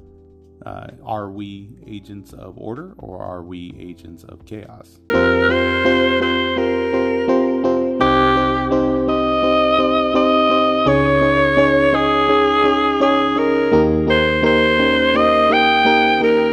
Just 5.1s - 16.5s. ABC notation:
X:1
M:4/4
L:1/8
Q:"Swing 16ths" 1/4=84
K:Cphr
V:1 name="Alto saxophone"
B c2 c B3 z | G2 z e3 e2 | d3 A3 A B | z c c2 e g2 B |]
V:2 name="FM electric piano"
[CFGc] [CFGc] [CFGc] [CFGc] [CFGc] [CFGc] [CFGc] [CFGc] | [CEGc] [CEGc] [CEGc] [CEGc] [CEGc] [CEGc] [CEGc] [CEGc] | [DEAd] [DEAd] [DEAd] [DEAe] [DEAd] [DEAd] [DEAd] [DEAd] | [B,EGB] [B,EGB] [B,EGB] [B,DEG] [B,EGc] [B,EGB] [B,EGB] [B,EGB] |]
V:3 name="FM electric piano" clef=bass
F,,8 | [C,,C,]8 | [D,,D,]8 | [E,,E,]8 |]